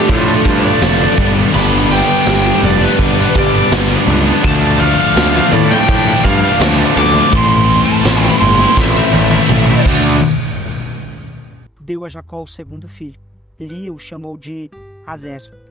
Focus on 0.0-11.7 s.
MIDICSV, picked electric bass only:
0, 0, Header, 1, 2, 480
1, 0, Start_track
1, 0, Tempo, 722892
1, 1027, Time_signature, 4, 2, 24, 8
1, 7746, End_track
2, 0, Start_track
2, 0, Title_t, "Picked electric bass"
2, 0, Program_c, 0, 34
2, 62, Note_on_c, 0, 45, 92
2, 216, Note_off_c, 0, 45, 0
2, 302, Note_on_c, 0, 43, 84
2, 455, Note_off_c, 0, 43, 0
2, 542, Note_on_c, 0, 29, 88
2, 695, Note_off_c, 0, 29, 0
2, 782, Note_on_c, 0, 31, 87
2, 935, Note_off_c, 0, 31, 0
2, 1023, Note_on_c, 0, 31, 94
2, 1329, Note_off_c, 0, 31, 0
2, 1506, Note_on_c, 0, 31, 91
2, 1659, Note_off_c, 0, 31, 0
2, 1744, Note_on_c, 0, 29, 89
2, 1897, Note_off_c, 0, 29, 0
2, 1984, Note_on_c, 0, 31, 94
2, 2138, Note_off_c, 0, 31, 0
2, 2227, Note_on_c, 0, 31, 87
2, 2380, Note_off_c, 0, 31, 0
2, 2466, Note_on_c, 0, 31, 90
2, 2619, Note_off_c, 0, 31, 0
2, 2702, Note_on_c, 0, 37, 92
2, 2857, Note_off_c, 0, 37, 0
2, 2949, Note_on_c, 0, 38, 96
2, 3254, Note_off_c, 0, 38, 0
2, 3426, Note_on_c, 0, 38, 94
2, 3580, Note_off_c, 0, 38, 0
2, 3669, Note_on_c, 0, 45, 86
2, 3822, Note_off_c, 0, 45, 0
2, 3909, Note_on_c, 0, 45, 98
2, 4061, Note_off_c, 0, 45, 0
2, 4146, Note_on_c, 0, 43, 90
2, 4299, Note_off_c, 0, 43, 0
2, 4380, Note_on_c, 0, 38, 88
2, 4535, Note_off_c, 0, 38, 0
2, 4624, Note_on_c, 0, 38, 91
2, 4778, Note_off_c, 0, 38, 0
2, 4866, Note_on_c, 0, 33, 97
2, 5172, Note_off_c, 0, 33, 0
2, 5344, Note_on_c, 0, 33, 96
2, 5499, Note_off_c, 0, 33, 0
2, 5589, Note_on_c, 0, 31, 90
2, 5741, Note_off_c, 0, 31, 0
2, 5822, Note_on_c, 0, 33, 102
2, 5977, Note_off_c, 0, 33, 0
2, 6068, Note_on_c, 0, 33, 85
2, 6221, Note_off_c, 0, 33, 0
2, 6310, Note_on_c, 0, 33, 92
2, 6462, Note_off_c, 0, 33, 0
2, 6544, Note_on_c, 0, 38, 93
2, 6770, Note_off_c, 0, 38, 0
2, 7746, End_track
0, 0, End_of_file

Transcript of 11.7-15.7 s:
deu a Jacó o segundo filho. Lia o chamou de Azer,